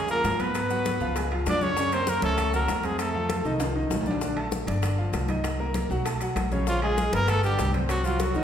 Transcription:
Already playing: F2
0.08 F3 A#3 F4 A#4 F5, high conga, maracas
0.24 G#2, high bongo, low bongo, high conga, high timbale, low timbale, maracas
0.39 B3 B4 B5, high conga, high timbale, maracas
0.55 high bongo, high conga, high timbale, maracas
0.70 F#3 F#4 F#5, high bongo, high conga, maracas
0.85 high bongo, high conga, high timbale, low timbale, maracas
1.00 C#2 F3 F4 F5, high bongo, high conga, maracas
1.16 G#3 G#4 G#5, high bongo, high conga, high timbale, maracas
1.31 F3 F4 F5, high conga, high timbale
1.46 F#2 D4 D5, high bongo, low bongo, high conga, high timbale, low timbale, maracas
1.61 C#3 C#4 C#5, high bongo, high conga, maracas
1.77 C#3 C#4 C#5, high bongo, high conga, maracas
1.92 A#3 C4 A#4 C5 A#5, high conga, high timbale, maracas
2.07 A#3 A#4, high bongo, high conga, low timbale, maracas
2.22 C#2 A3 C#4 A4 C#5 C#6, high conga, high timbale, maracas
2.38 high bongo, high conga, low conga, high timbale, maracas
2.53 F#3 A#3 F#4 A#4 F#5, high conga, low conga, maracas
2.68 F2, high bongo, low bongo, high timbale, low timbale, maracas
2.83 G#3 C4 G#4 C5 C6, high conga, high timbale, maracas
2.99 A3 A4, high bongo, high conga, high timbale, maracas
3.14 F3 F4 F5, high bongo, high conga
3.29 high bongo, high conga, high timbale, low timbale, maracas
3.44 C2 D#3 D#4 D#5, high bongo, high conga, maracas
3.60 F3 F4 F5, high bongo, high conga, high timbale, maracas
3.75 D#3 D#4 D#5, high conga
3.90 A#1, high bongo, low bongo, high conga, low timbale, maracas
4.01 low timbale
4.06 D3 D4 D5, high bongo, high conga, maracas
4.11 low timbale
4.21 D3 D4 D5, high bongo, high conga, maracas
4.37 A3 A4 A5, high conga, high timbale
4.52 high bongo, high conga, low timbale, maracas
4.67 G1 D4 D5 D6, high conga, high timbale, maracas
4.83 high bongo, high conga, low conga, high timbale, maracas
4.98 F3 F4 F5, high conga
5.13 C2, high bongo, low bongo, high conga, high timbale, low timbale, maracas
5.28 D#4 D#5 D#6, high conga, high timbale, maracas
5.44 high bongo, high conga, high timbale, maracas
5.59 A#3 A#4 A#5, high bongo, high conga
5.74 high bongo, high conga, high timbale, low timbale, maracas
5.90 B1 F#3 F#4 F#5, high bongo, high conga, maracas
6.05 A3 A4 A5, high bongo, high conga, high timbale, maracas
6.21 F#3 F#4 F#5, high conga, high timbale, maracas
6.36 A#1, high bongo, low bongo, high conga, high timbale, low timbale, maracas
6.52 C#3 C#4 C#5, high bongo, high conga, maracas
6.67 C#3 F3 C#4 F4 C#5, high bongo, high conga, maracas
6.82 G#3 G#4 G#5, high conga, high timbale
6.97 high bongo, high conga, low timbale, maracas
7.12 G1 A#3 B3 A#4 B4 B5, high conga, high timbale, maracas
7.28 A3 A4, high bongo, high conga, low conga, high timbale, maracas
7.43 D3 G3 D4 G4 D5, high conga, maracas
7.58 C2, high bongo, low bongo, high conga, high timbale, low timbale, maracas
7.74 C4 C5 C6, high conga, high timbale, maracas
7.88 F#3 F#4, high bongo, high conga, high timbale, maracas
8.03 F3 F#3 F4 F#4 F#5, high bongo, high conga, maracas
8.20 F#3 F#4, high bongo, high conga, high timbale, low timbale, maracas
8.35 F2 D#3 D#4 D#5, high bongo, high conga, maracas

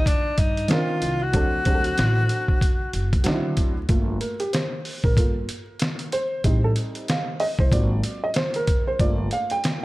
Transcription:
0.06 D4, kick, closed hi-hat
0.38 G2 D#4, kick, closed hi-hat
0.57 closed hi-hat
0.68 D#3 C4 D4 F4 A#4, snare, closed hi-hat
1.02 C2, closed hi-hat
1.23 F#4
1.33 D2 F#3 C4 D4 A4, kick, closed hi-hat
1.65 F#3 C4 D4 G4, kick, closed hi-hat
1.75 A4
1.84 closed hi-hat
1.98 A1, snare, closed hi-hat
2.29 closed hi-hat
2.48 kick
2.61 kick, closed hi-hat
2.93 F#1, closed hi-hat
3.13 D2, kick, closed hi-hat
3.24 D3 F#3 C4 D4 D#4, snare, closed hi-hat
3.34 E4
3.57 D2, kick, closed hi-hat
3.89 G1 A3 A#3 F4, kick, closed hi-hat
4.21 A#4, closed hi-hat
4.40 G4, closed hi-hat
4.53 C5, snare, closed hi-hat
4.85 open hi-hat
5.04 A#1 A#4, kick
5.17 G1 A#3 F4 A4, kick, closed hi-hat
5.49 closed hi-hat
5.80 snare, closed hi-hat
5.99 closed hi-hat
6.12 C5, closed hi-hat
6.44 A1 G3 C4 D#4, kick, closed hi-hat
6.64 A4
6.76 closed hi-hat
6.95 closed hi-hat
7.08 F5, snare, closed hi-hat
7.40 D#5, open hi-hat
7.59 C2 C5, kick
7.72 G#1 F#3 A#3 C4 F4 D5, kick, closed hi-hat
8.04 closed hi-hat
8.24 D#5
8.34 C5, snare, closed hi-hat
8.54 A#4, closed hi-hat
8.67 kick, closed hi-hat
8.87 C5
8.99 G1 A3 A#3 F4 D5, kick, closed hi-hat
9.31 F5, closed hi-hat
9.50 G5, closed hi-hat
9.64 snare, closed hi-hat

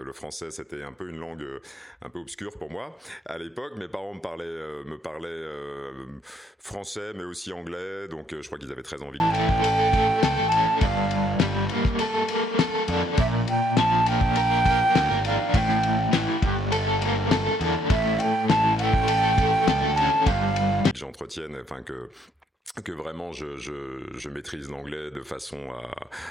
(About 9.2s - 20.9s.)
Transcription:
Already playing: A1 A2 E3 A5
9.30 A3 G5
9.34 ride
9.49 kick
9.63 A4, ride
9.92 A3, kick, ride
10.23 C#2 A4, snare, ride
10.40 A1
10.48 A5, ride
10.53 C#4
10.81 G1 G2 F5, kick, ride
11.11 ride
11.40 G1 G3, snare, ride
11.69 A#3, ride
11.85 kick, snare
11.99 A4, ride
12.28 A#3, ride
12.59 A4, snare, ride
12.88 F2 D4, ride
13.18 A#1 A#2 E5, kick, ride
13.48 G5, ride
13.77 A#1 F3 A5, snare, ride
14.06 A#3 G5, ride
14.21 kick
14.36 A#4, ride
14.65 A#3, kick, ride
14.95 D2 A#4, snare, ride
15.10 G#1, snare
15.25 D4 F5, ride
15.54 A1 A2 G5, kick, ride
15.69 snare
15.83 ride
16.13 A1 E3, snare, ride
16.42 G1 G2, kick, ride
16.72 A4, ride
17.01 A#3, ride
17.31 A4, snare, ride
17.60 E2 D4, ride
17.90 A1 A2 E5, kick, ride
18.19 G5, ride
18.48 A1 E3 A5, snare, ride
18.77 A3 G5, ride
18.93 kick
19.08 A4, ride
19.38 A3, kick, ride
19.67 C#2 A4, snare, ride
19.82 D2
19.95 C#4 A5, ride
20.26 G1 G2 F5, kick, ride
20.56 ride
20.85 G1 G3, snare, ride

